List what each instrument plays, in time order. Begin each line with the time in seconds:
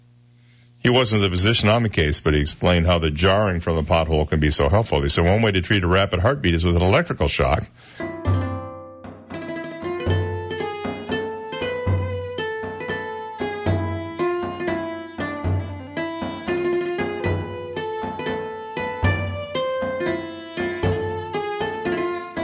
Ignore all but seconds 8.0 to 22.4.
Already playing: qanun D4 E4
8.00 darbuka tek, frame drum
8.25 qanun D4, darbuka dum, frame drum
8.34 qanun C4
8.41 qanun D4
8.53 darbuka ka
8.79 darbuka ka
9.04 darbuka tek, frame drum
9.29 violin E4, darbuka tek, frame drum
9.34 qanun E4
9.42 qanun E4
9.48 qanun E4
9.56 qanun E4
9.64 qanun E4
9.71 qanun E4
9.80 violin F4, qanun F4, darbuka tek, frame drum
9.98 violin B4, qanun B4
10.06 violin A4, qanun A4, frame drum, darbuka dum
10.34 darbuka ka
10.50 qanun A4
10.57 violin G#4, qanun G#4
10.84 darbuka tek, frame drum
11.08 violin A4, qanun A4, darbuka tek, frame drum
11.35 darbuka ka
11.52 qanun C5
11.60 violin B4, qanun B4, darbuka tek, frame drum
11.86 darbuka dum, frame drum
12.13 darbuka ka
12.38 qanun A4, violin A4
12.63 darbuka tek, frame drum
12.80 qanun B4
12.88 violin A4, qanun A4, darbuka tek, frame drum
13.16 darbuka ka
13.39 violin G#4, qanun G#4, darbuka tek, frame drum
13.66 qanun E4, violin E4, frame drum, darbuka dum
13.93 darbuka ka
14.18 violin E4, qanun F4
14.29 violin F4
14.43 darbuka tek, frame drum
14.60 qanun F4
14.67 qanun E4, violin E4, darbuka tek, frame drum
14.95 darbuka ka
15.18 qanun D4, violin D4, darbuka tek, frame drum
15.44 frame drum, darbuka dum
15.60 violin E4
15.69 violin D4, darbuka ka
15.80 violin C4
15.87 violin D4
15.97 qanun E4, violin E4, darbuka ka
16.22 darbuka tek, frame drum
16.46 violin F4, qanun F4, darbuka tek, frame drum
16.57 qanun F4
16.64 qanun F4
16.72 violin F4, qanun F4, darbuka ka
16.81 qanun F4
16.85 qanun F4
16.98 qanun G#4, violin G#4, darbuka tek, frame drum
17.20 violin C5
17.24 qanun B4, violin B4, darbuka dum, frame drum
17.50 darbuka ka
17.75 violin A4, qanun A4
18.02 darbuka tek, frame drum
18.19 qanun B4
18.26 qanun A4, violin A4, darbuka tek, frame drum
18.53 darbuka ka
18.77 qanun B4, frame drum
19.03 violin D5, qanun D5, darbuka dum, frame drum
19.30 violin D5, darbuka ka
19.54 violin C5, qanun C5
19.81 darbuka tek, frame drum
20.00 qanun F4
20.06 qanun E4, violin E4, darbuka tek, frame drum
20.33 darbuka ka
20.57 qanun F4, darbuka tek, frame drum
20.83 qanun A4, violin A4, darbuka dum, frame drum
20.92 violin G#4
20.96 violin A4
21.09 darbuka ka
21.33 violin G#4, qanun G#4
21.60 violin A4, qanun A4, darbuka tek, frame drum
21.85 violin F4, qanun F4, darbuka tek, frame drum
21.92 qanun E4
21.97 qanun F4, violin F4
22.12 darbuka ka
22.36 qanun E4, violin E4, darbuka tek, frame drum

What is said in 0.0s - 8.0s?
He wasn't the physician on the case, but he explained how the jarring from the pothole can be so helpful. He said one way to treat a rapid heartbeat is with an electrical shock.